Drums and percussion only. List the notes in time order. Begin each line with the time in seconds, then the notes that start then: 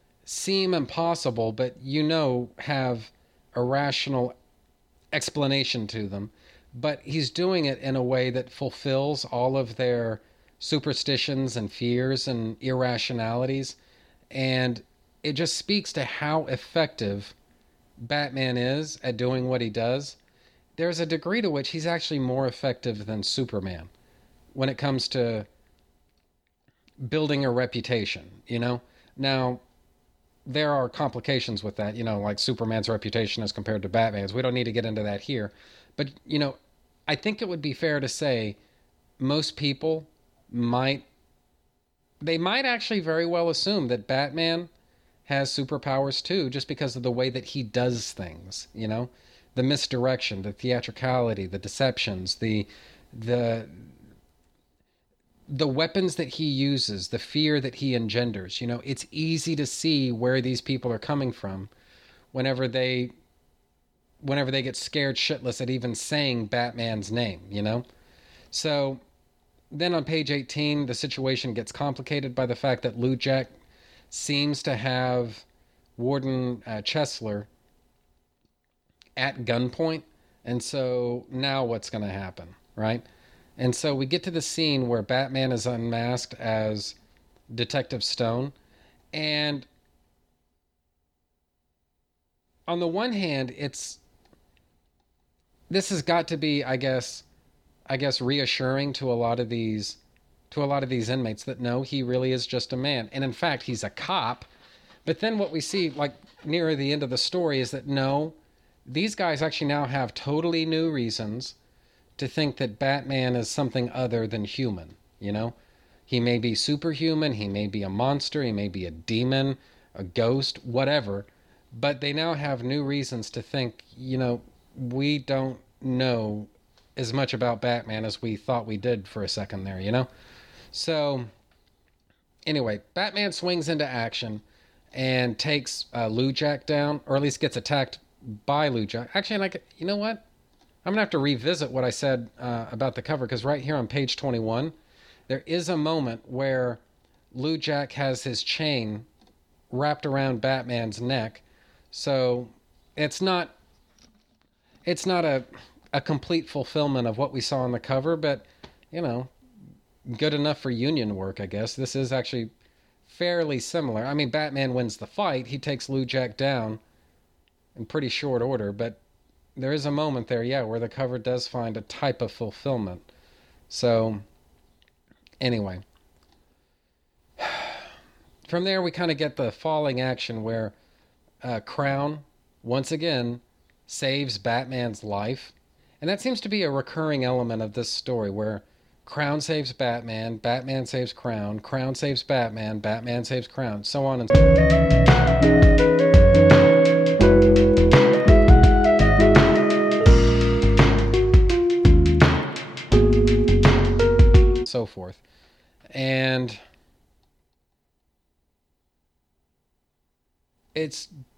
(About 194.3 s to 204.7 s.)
194.35 kick, closed hi-hat
194.56 closed hi-hat
194.70 closed hi-hat
194.90 closed hi-hat
195.06 snare, closed hi-hat
195.27 closed hi-hat
195.43 closed hi-hat
195.62 kick, closed hi-hat
195.78 closed hi-hat
195.99 closed hi-hat
196.14 kick, closed hi-hat
196.35 closed hi-hat
196.50 snare, closed hi-hat
196.85 closed hi-hat
197.06 closed hi-hat
197.21 closed hi-hat
197.42 closed hi-hat
197.56 closed hi-hat
197.77 closed hi-hat
197.91 snare, closed hi-hat
198.13 closed hi-hat
198.28 kick, closed hi-hat
198.48 kick, closed hi-hat
198.63 kick, closed hi-hat
198.84 closed hi-hat
198.99 closed hi-hat
199.20 closed hi-hat
199.35 snare, closed hi-hat
199.56 closed hi-hat
199.70 closed hi-hat
199.91 closed hi-hat
200.06 kick, closed hi-hat, crash
200.27 closed hi-hat
200.41 closed hi-hat
200.62 closed hi-hat
200.77 snare, closed hi-hat
200.99 closed hi-hat
201.14 closed hi-hat
201.34 kick, closed hi-hat
201.49 closed hi-hat
201.70 closed hi-hat
201.85 kick, closed hi-hat
202.06 closed hi-hat
202.20 snare, closed hi-hat
202.56 closed hi-hat
202.77 closed hi-hat
202.92 closed hi-hat
203.13 closed hi-hat
203.27 closed hi-hat
203.48 closed hi-hat
203.63 snare, closed hi-hat
203.85 closed hi-hat
203.99 closed hi-hat
204.19 kick, closed hi-hat
204.34 kick, closed hi-hat
204.56 closed hi-hat